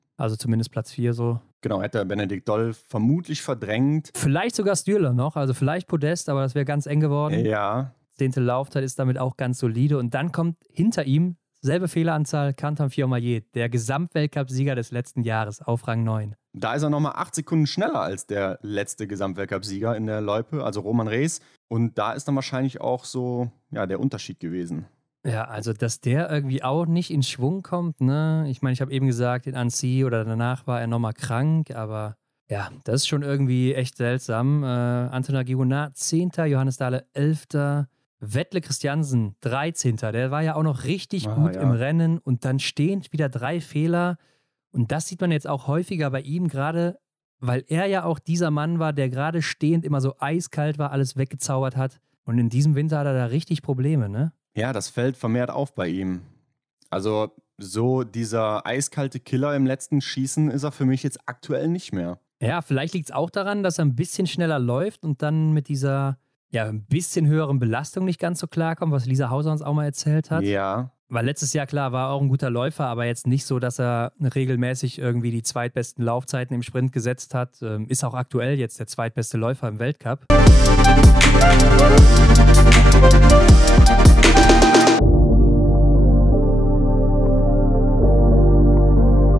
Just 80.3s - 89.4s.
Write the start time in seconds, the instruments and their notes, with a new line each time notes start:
80.38 sub bass D1, supersaw synth C4 D4 G4 A4 D5
80.47 kick, closed hi-hat, crash
80.66 closed hi-hat
80.76 sub bass D1, supersaw synth C4 D4 G4 A4 D5
80.84 alto saxophone G5, closed hi-hat
81.03 kick, open hi-hat
81.22 clap, closed hi-hat
81.41 sub bass D1, supersaw synth C4 D4 G4 A4 F5, alto saxophone F5, closed hi-hat
81.51 clap
81.60 closed hi-hat
81.70 sub bass D1, supersaw synth C4 D4 G4 A4 F5
81.79 alto saxophone D5, closed hi-hat
81.89 alto saxophone A4
81.98 sub bass G1, supersaw synth A#3 D4 F4 G4 D5, kick, closed hi-hat, crash
82.16 closed hi-hat
82.27 sub bass G1, supersaw synth A#3 D4 F4 G4 D5
82.35 closed hi-hat
82.54 open hi-hat
82.73 clap, closed hi-hat
82.92 sub bass G1, supersaw synth A#3 D4 F4 G4 C5, closed hi-hat
83.02 alto saxophone C5
83.11 closed hi-hat
83.30 sub bass G1, supersaw synth A#3 D4 F4 G4 D5, alto saxophone D5, closed hi-hat
83.40 sub bass D#1, supersaw synth A#3 D#4 F4 G4 D5
83.49 kick, closed hi-hat, crash
83.67 closed hi-hat
83.78 sub bass D#1, supersaw synth A#3 D#4 F4 G4 D5, kick
83.86 alto saxophone G5, closed hi-hat
84.05 kick, open hi-hat
84.24 snare, clap, closed hi-hat
84.35 alto saxophone G5, snare
84.43 sub bass D#1, supersaw synth A#3 D#4 F4 G4 D#5, closed hi-hat
84.49 snare
84.62 alto saxophone G5, snare, closed hi-hat
84.72 supersaw synth A#3 D#4 F4 G4 D#5, snare
84.81 closed hi-hat
84.87 snare
84.98 sub bass G1, grand piano A#3 D4 F4 G4 D5, supersaw synth A#3 D4 F4 G4 D5, impact
85.29 supersaw synth A#3 D4 F4 G4 D5
85.56 open hi-hat
85.75 finger snap
85.94 supersaw synth A#3 D4 F4 G4 C5
86.30 sub bass D1, grand piano C4 D4 G4 A4, supersaw synth C4 D4 G4 A4 D5
86.34 grand piano D5
86.42 supersaw synth C4 D4 G4 A4 D5
86.80 supersaw synth C4 D4 G4 A4 D5
87.07 open hi-hat
87.26 finger snap
87.45 supersaw synth C4 D4 G4 A4 F5
87.74 supersaw synth C4 D4 G4 A4 F5
88.00 sub bass G1, grand piano A#3 D4 F4 G4 D5, supersaw synth A#3 D4 F4 G4 D5
88.31 supersaw synth A#3 D4 F4 G4 D5
88.58 open hi-hat
88.77 finger snap
88.96 supersaw synth A#3 D4 F4 G4 C5
89.33 supersaw synth A#3 D4 F4 G4 D5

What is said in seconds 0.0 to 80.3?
Also zumindest Platz 4 so. Genau, hätte Benedikt Doll vermutlich verdrängt. Vielleicht sogar Stühler noch, also vielleicht Podest, aber das wäre ganz eng geworden. Ja. Zehnte Laufzeit ist damit auch ganz solide. Und dann kommt hinter ihm Selbe Fehleranzahl, Canton Fiormaillet, der Gesamtweltcup-Sieger des letzten Jahres auf Rang 9. Da ist er nochmal acht Sekunden schneller als der letzte Gesamtweltcup-Sieger in der Loipe, also Roman Rees. Und da ist dann wahrscheinlich auch so ja, der Unterschied gewesen. Ja, also dass der irgendwie auch nicht in Schwung kommt, ne? Ich meine, ich habe eben gesagt, in Annecy oder danach war er nochmal krank, aber ja, das ist schon irgendwie echt seltsam. Äh, Antonin Gigonat, 10. Johannes Dahle, 11. Wettle Christiansen, 13. Der war ja auch noch richtig ah, gut ja. im Rennen und dann stehend wieder drei Fehler. Und das sieht man jetzt auch häufiger bei ihm, gerade weil er ja auch dieser Mann war, der gerade stehend immer so eiskalt war, alles weggezaubert hat. Und in diesem Winter hat er da richtig Probleme, ne? Ja, das fällt vermehrt auf bei ihm. Also so dieser eiskalte Killer im letzten Schießen ist er für mich jetzt aktuell nicht mehr. Ja, vielleicht liegt es auch daran, dass er ein bisschen schneller läuft und dann mit dieser ja, ein bisschen höheren Belastung nicht ganz so klarkommt, was Lisa Hauser uns auch mal erzählt hat. Ja. Weil letztes Jahr, klar, war er auch ein guter Läufer, aber jetzt nicht so, dass er regelmäßig irgendwie die zweitbesten Laufzeiten im Sprint gesetzt hat. Ähm, ist auch aktuell jetzt der zweitbeste Läufer im Weltcup.